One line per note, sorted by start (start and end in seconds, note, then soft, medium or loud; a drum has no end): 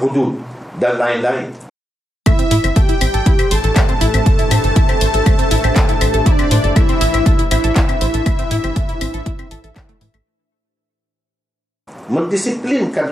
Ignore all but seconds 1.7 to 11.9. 2.26 2.34 A1 loud
2.26 10.31 A2 medium
2.26 10.31 E3 medium
2.26 2.31 A3 loud
2.26 10.26 D4 medium
2.26 2.78 E4 loud
2.26 2.31 A4 medium
2.26 2.76 E5 loud
2.26 kick loud
2.26 closed hi-hat medium
2.26 claves medium
2.39 2.44 C4 medium
2.39 2.44 C5 medium
2.39 closed hi-hat soft
2.47 10.26 G4 medium
2.47 10.26 E5 medium
2.51 2.59 A2 medium
2.51 2.56 E4 loud
2.51 2.56 E5 medium
2.51 open hi-hat loud
2.64 2.71 G1 medium
2.64 2.69 C4 medium
2.64 2.69 C5 medium
2.64 closed hi-hat soft
2.64 claves medium
2.76 2.84 A1 loud
2.76 3.53 G4 loud
2.76 2.81 A4 medium
2.76 3.51 G5 loud
2.76 2.81 A5 medium
2.76 kick loud
2.76 closed hi-hat medium
2.80 10.26 C5 medium
2.89 2.94 E4 medium
2.89 2.94 E5 medium
2.89 closed hi-hat soft
3.01 3.09 A1 loud
3.01 3.06 C4 medium
3.01 3.06 C5 medium
3.01 open hi-hat loud
3.01 claves medium
3.14 3.22 A1 medium
3.14 3.22 A4 medium
3.14 3.22 A5 medium
3.14 closed hi-hat soft
3.26 3.34 A1 loud
3.26 3.31 E4 loud
3.26 3.31 E5 medium
3.26 kick loud
3.26 closed hi-hat medium
3.39 3.47 C4 medium
3.39 3.47 C5 medium
3.39 closed hi-hat medium
3.39 claves medium
3.51 3.59 A1 loud
3.51 6.28 A4 loud
3.51 3.56 C5 medium
3.51 6.26 A5 loud
3.51 3.56 C6 medium
3.51 open hi-hat loud
3.64 3.72 A1 medium
3.64 3.72 A4 medium
3.64 3.72 A5 medium
3.64 closed hi-hat soft
3.76 3.84 A1 loud
3.76 3.81 A3 loud
3.76 3.81 A4 medium
3.76 kick loud
3.76 clap loud
3.76 closed hi-hat medium
3.76 claves medium
3.89 3.94 C4 medium
3.89 3.94 C5 medium
3.89 closed hi-hat soft
4.01 4.09 A1 medium
4.01 4.06 E4 loud
4.01 4.06 E5 medium
4.01 open hi-hat loud
4.14 4.21 A1 medium
4.14 4.19 C4 medium
4.14 4.19 C5 medium
4.14 closed hi-hat medium
4.14 claves medium
4.26 4.34 A1 loud
4.26 4.31 A4 medium
4.26 4.31 A5 medium
4.26 kick loud
4.26 closed hi-hat medium
4.39 4.44 E4 medium
4.39 4.44 E5 medium
4.39 closed hi-hat soft
4.51 4.59 A2 medium
4.51 4.56 C4 medium
4.51 4.56 C5 medium
4.51 open hi-hat loud
4.51 claves medium
4.64 4.71 G1 medium
4.64 4.72 A4 medium
4.64 4.72 A5 medium
4.64 closed hi-hat soft
4.76 4.84 A1 loud
4.76 4.81 E4 loud
4.76 4.81 E5 medium
4.76 kick loud
4.76 closed hi-hat medium
4.89 4.97 C4 medium
4.89 4.97 C5 medium
4.89 closed hi-hat soft
4.89 claves medium
5.01 5.09 A1 medium
5.01 5.06 C5 medium
5.01 5.06 C6 medium
5.01 open hi-hat loud
5.14 5.22 A1 medium
5.14 5.22 A4 medium
5.14 5.22 A5 medium
5.14 closed hi-hat soft
5.26 5.34 A1 loud
5.26 5.31 A3 loud
5.26 5.31 A4 medium
5.26 kick loud
5.26 closed hi-hat medium
5.26 claves soft
5.39 5.44 C4 medium
5.39 5.44 C5 medium
5.39 closed hi-hat soft
5.51 5.59 A1 medium
5.51 5.56 E4 loud
5.51 5.56 E5 medium
5.51 open hi-hat loud
5.64 5.72 A1 medium
5.64 5.69 C4 medium
5.64 5.69 C5 medium
5.64 closed hi-hat soft
5.64 claves soft
5.76 5.84 A1 loud
5.76 5.81 A4 medium
5.76 5.81 A5 medium
5.76 kick loud
5.76 clap loud
5.76 closed hi-hat medium
5.89 5.94 E4 medium
5.89 5.94 E5 medium
5.89 closed hi-hat soft
6.01 6.09 A1 loud
6.01 6.06 C4 medium
6.01 6.06 C5 medium
6.01 open hi-hat loud
6.01 claves soft
6.14 6.21 A1 medium
6.14 6.22 A4 medium
6.14 6.22 A5 medium
6.14 closed hi-hat medium
6.26 6.34 A1 loud
6.26 6.72 D4 loud
6.26 6.31 E4 loud
6.26 6.72 D5 loud
6.26 6.31 E5 medium
6.26 kick loud
6.26 closed hi-hat medium
6.39 6.47 C4 medium
6.39 6.47 C5 medium
6.39 closed hi-hat soft
6.39 claves medium
6.51 6.59 A2 loud
6.51 6.56 C5 medium
6.51 6.56 C6 medium
6.51 open hi-hat loud
6.64 6.71 G1 medium
6.64 6.72 A4 medium
6.64 6.72 A5 medium
6.64 closed hi-hat soft
6.76 6.84 A1 loud
6.76 6.81 A3 loud
6.76 7.41 E4 loud
6.76 6.81 A4 medium
6.76 7.41 E5 loud
6.76 kick loud
6.76 closed hi-hat medium
6.76 claves medium
6.89 6.94 C4 medium
6.89 6.94 C5 medium
6.89 closed hi-hat soft
7.01 7.09 A1 medium
7.01 7.06 E4 loud
7.01 7.06 E5 medium
7.01 open hi-hat loud
7.14 7.21 A1 medium
7.14 7.19 C4 medium
7.14 7.19 C5 medium
7.14 closed hi-hat soft
7.14 claves soft
7.26 7.34 A1 loud
7.26 7.31 A4 medium
7.26 7.31 A5 medium
7.26 kick loud
7.26 closed hi-hat medium
7.39 7.44 E4 medium
7.39 7.44 E5 medium
7.39 closed hi-hat soft
7.51 7.59 A1 loud
7.51 7.56 C4 medium
7.51 10.16 E4 loud
7.51 7.56 C5 medium
7.51 10.16 E5 loud
7.51 open hi-hat loud
7.51 claves medium
7.64 7.71 A1 medium
7.64 7.72 A4 medium
7.64 7.72 A5 medium
7.64 closed hi-hat soft
7.76 7.84 A1 loud
7.76 7.81 E4 loud
7.76 7.81 E5 medium
7.76 kick loud
7.76 clap loud
7.76 closed hi-hat medium
7.89 7.97 C4 medium
7.89 7.97 C5 medium
7.89 closed hi-hat soft
7.89 claves soft
8.01 8.09 A1 loud
8.01 8.06 C5 medium
8.01 8.06 C6 medium
8.01 open hi-hat loud
8.14 8.21 A1 medium
8.14 8.22 A4 medium
8.14 8.22 A5 medium
8.14 closed hi-hat soft
8.26 8.34 A1 loud
8.26 8.31 A3 loud
8.26 8.31 A4 medium
8.26 kick loud
8.26 closed hi-hat medium
8.26 claves medium
8.39 8.44 C4 medium
8.39 8.44 C5 medium
8.39 closed hi-hat soft
8.51 8.59 A2 medium
8.51 8.56 E4 loud
8.51 8.56 E5 medium
8.51 open hi-hat loud
8.64 8.71 G1 medium
8.64 8.69 C4 medium
8.64 8.69 C5 medium
8.64 closed hi-hat soft
8.64 claves soft
8.76 8.84 A1 loud
8.76 8.81 A4 medium
8.76 8.81 A5 medium
8.76 kick loud
8.76 closed hi-hat medium
8.89 8.94 E4 medium
8.89 8.94 E5 medium
8.89 closed hi-hat soft
9.01 9.09 A1 medium
9.01 9.06 C4 medium
9.01 9.06 C5 medium
9.01 open hi-hat loud
9.01 claves medium
9.14 9.21 A1 medium
9.14 9.22 A4 medium
9.14 9.22 A5 medium
9.14 closed hi-hat soft
9.26 9.34 A1 loud
9.26 9.31 E4 loud
9.26 9.31 E5 medium
9.26 kick loud
9.26 closed hi-hat medium
9.39 9.47 C4 medium
9.39 9.47 C5 medium
9.39 closed hi-hat soft
9.39 claves medium
9.51 9.59 A1 medium
9.51 9.59 A4 medium
9.51 9.59 A5 medium
9.51 open hi-hat loud
9.64 9.71 A1 medium
9.64 9.69 A4 medium
9.64 9.69 A5 medium
9.64 closed hi-hat soft
9.76 9.84 A1 medium
9.76 9.81 A4 medium
9.76 9.81 A5 medium
9.76 kick loud
9.76 clap loud
9.76 closed hi-hat medium
9.76 claves medium
9.89 9.97 A3 loud
9.89 9.97 A4 medium
9.89 closed hi-hat soft
10.01 10.09 A2 loud
10.01 10.06 E3 medium
10.01 10.06 E4 medium
10.01 open hi-hat loud
10.14 10.21 A1 medium
10.14 10.17 A3 medium
10.14 10.17 A4 medium
10.14 closed hi-hat soft
10.14 claves medium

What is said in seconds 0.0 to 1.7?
hudud dan lain-lain